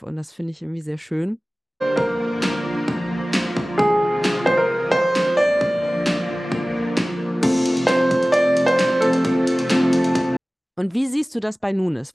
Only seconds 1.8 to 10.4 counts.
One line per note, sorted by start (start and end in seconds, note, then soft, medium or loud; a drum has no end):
1.80 3.76 D3 medium
1.80 1.94 G3 medium
1.80 3.76 A#3 medium
1.80 1.98 C5 medium
1.96 2.06 A#1 loud
1.96 5.35 F3 medium
1.96 2.84 A#4 medium
1.96 kick loud
2.09 2.17 A#1 medium
2.31 2.40 A#1 medium
2.43 2.51 A#1 loud
2.43 snare loud
2.66 2.74 A#1 medium
2.88 kick medium
3.00 3.08 A#1 medium
3.11 3.19 A#1 loud
3.34 3.42 A#1 loud
3.34 snare loud
3.57 3.65 A#1 loud
3.57 kick medium
3.78 3.88 G#1 loud
3.78 5.37 C3 medium
3.78 5.37 G#3 medium
3.78 4.49 G#4 medium
3.78 kick loud
3.90 3.99 G#1 loud
4.13 4.22 G#1 loud
4.25 4.33 G#1 loud
4.25 snare loud
4.46 4.56 G#1 medium
4.46 4.58 C5 medium
4.46 kick medium
4.57 4.93 A#4 medium
4.81 4.90 G#1 loud
4.92 5.01 G#1 loud
4.92 5.34 C5 loud
4.92 kick medium
5.15 5.24 G#1 medium
5.15 snare loud
5.37 5.63 A#1 loud
5.37 7.41 D3 medium
5.37 7.41 F3 medium
5.37 7.41 A#3 medium
5.37 6.93 D5 loud
5.61 kick loud
5.72 5.81 A#1 loud
5.95 6.03 A#1 loud
6.06 6.15 A#1 loud
6.06 snare loud
6.29 6.37 A#1 loud
6.52 kick medium
6.63 6.72 A#1 loud
6.75 6.83 A#1 medium
6.97 kick loud
6.97 snare medium
7.43 7.51 F1 loud
7.43 10.37 C3 medium
7.43 10.37 F3 medium
7.43 7.79 A3 medium
7.43 10.37 A3 medium
7.43 7.79 C4 medium
7.43 7.79 F4 medium
7.43 7.79 A4 loud
7.43 kick loud
7.43 closed hi-hat medium
7.43 crash loud
7.54 7.62 F1 loud
7.66 closed hi-hat medium
7.77 7.85 F1 medium
7.77 closed hi-hat medium
7.87 7.97 F1 loud
7.87 8.60 A3 medium
7.87 8.60 C4 medium
7.87 8.60 F4 medium
7.87 8.60 A4 medium
7.87 8.34 C5 loud
7.87 snare loud
7.87 closed hi-hat medium
8.11 8.19 F1 loud
8.11 kick medium
8.11 closed hi-hat medium
8.23 closed hi-hat soft
8.32 8.68 D5 loud
8.32 closed hi-hat medium
8.45 8.53 F1 medium
8.56 8.65 F1 loud
8.56 closed hi-hat medium
8.66 9.02 C5 loud
8.66 closed hi-hat soft
8.79 8.87 F1 loud
8.79 snare loud
8.79 closed hi-hat medium
9.00 9.10 F1 loud
9.00 9.20 A3 medium
9.00 9.20 C4 medium
9.00 9.20 F4 medium
9.00 9.88 A4 medium
9.00 9.20 A4 medium
9.00 closed hi-hat medium
9.13 closed hi-hat medium
9.25 9.33 F1 loud
9.25 9.60 A3 medium
9.25 9.60 C4 medium
9.25 9.60 F4 medium
9.25 9.60 A4 medium
9.25 kick loud
9.25 closed hi-hat medium
9.36 9.44 F1 loud
9.47 closed hi-hat medium
9.59 9.67 F1 loud
9.59 closed hi-hat medium
9.70 9.78 F1 loud
9.70 10.37 A3 medium
9.70 10.37 C4 medium
9.70 10.37 F4 medium
9.70 10.37 A4 loud
9.70 snare loud
9.70 closed hi-hat medium
9.93 10.01 F1 medium
9.93 10.14 A5 medium
9.93 closed hi-hat medium
10.04 closed hi-hat soft
10.15 10.37 A5 medium
10.15 kick medium
10.15 closed hi-hat medium
10.27 10.35 F1 medium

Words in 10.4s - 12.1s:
Und wie siehst du das bei Nunes?